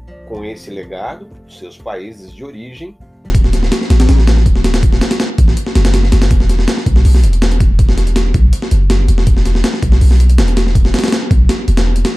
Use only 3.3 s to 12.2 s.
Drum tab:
HH |x---x---x---x-x-x---x---x---x-x-|x---x-x-x---x---x---x-x-x---x-x-|x---x---x---x---o---x-x-x-x-x---|x---x-x-x---x---x---x---x---x---|
SD |--o-o-o-o-o-o-o-o-o-o-o---o-o-o-|--o-o-o-o-----o---o-o-o-o-o-o-o-|--o-o-o-o-o---o---o-----o-------|--o-o---o---------o-----o-----o-|
BD |o-----------------------o-------|o-----------o-------------------|o-----------o---------------o---|o-----------o-------------------|

HH |x---x---x---x---o---x-x-x-x-x---|x---xxxxx---x---x---x-x---x-x---|
SD |--o-o-o-o-o---o---o-----o---o-o-|--o-ooooo-------o-----o-----o---|
BD |o-----------o-------------------|o-----------o-------------------|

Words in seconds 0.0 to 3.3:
com esse legado, seus países de origem,